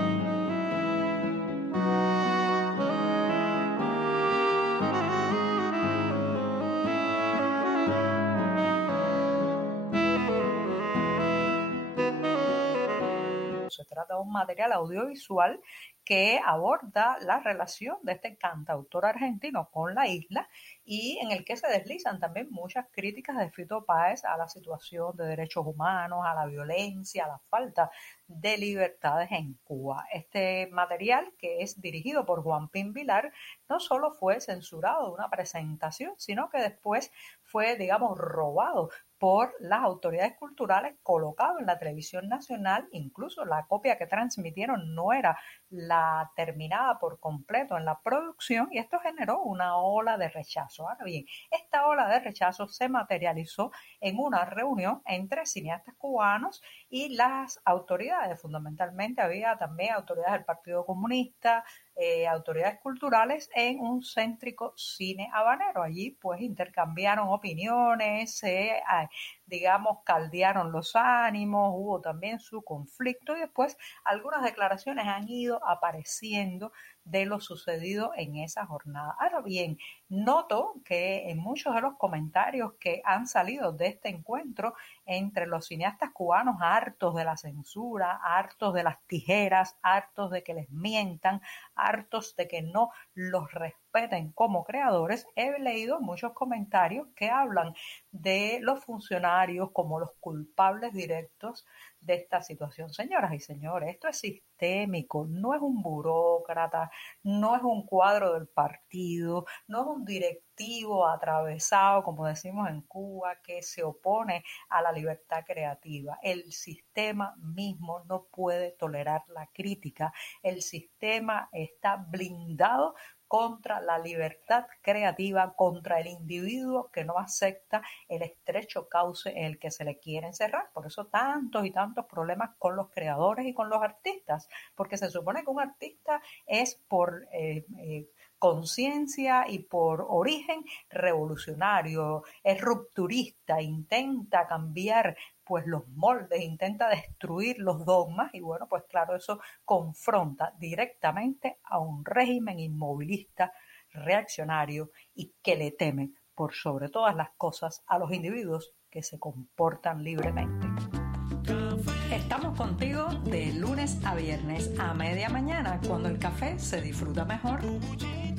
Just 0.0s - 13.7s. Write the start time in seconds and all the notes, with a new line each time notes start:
Already playing: G#2 D#3 F#3 C4 D#4 G#4
0.19 F#3 C4 D#4 G#4
0.24 D#4
0.45 F#3 C4 D#4 G#4
0.49 E4
0.70 C#3 E3 G#3 C#4 E4
1.22 E3 G#3 C#4 E4
1.48 G#3 C#4 E4
1.72 B2 F#3 B3 D#4 F#4
2.25 F#3 B3 D#4 F#4
2.49 D#4
2.73 G#3
2.77 C#3 E3 G#3 C#4
2.90 D#4
3.28 E3 G#3 C#4 E4
3.54 G#3 C#4 E4
3.77 D#3 A#3 C#4 G4
4.30 D#3 A#3 C#4 G4
4.79 G#2 D#3 G#3 C4 D#4 G#4
4.92 F#4
5.01 E4
5.08 F#4
5.29 G#3 C4 D#4 G#4
5.58 F#4
5.71 E4
5.82 G#2 D#3 G#3 C4 D#4 G#4
6.10 C#4
6.34 G#3 C4 D#4 G#4
6.60 G#3 C4 D#4 G#4
6.84 A2 A3 C#4 E4 A4
7.34 A3 C#4 E4 A4
7.39 C#4
7.61 C#4 E4 F#4 A4
7.75 E4
7.85 G#2 C#3 G#3 C#4 E4 G#4
8.35 F#3 C4 D#4 G#4
8.54 D#4
8.63 F#3 C4 D#4 G#4
8.78 D#4
8.87 C#3 E3 G#3 C#4 E4
9.39 E3 G#3 C#4 E4
9.92 E2 B2 E3 G#3 B3 E4
10.17 B3
10.29 A3
10.40 E3 G#3
10.44 G#3 B3 E4
10.66 F#3 E4
10.70 E3 G#3 B3
10.80 G#3
10.94 E2 B2 E3 G#3 B3 E4
11.18 E4
11.46 E3 G#3 B3 E4
11.72 E3 G#3 B3 E4
11.96 D#3 B3 D#4 F#4
12.23 D#4
12.35 C#4
12.47 D#3 B3 D#4 F#4
12.74 B3
12.87 G#3
12.99 D#3 F#3 B3 D#4 F#4
13.50 D#3 B3 D#4 F#4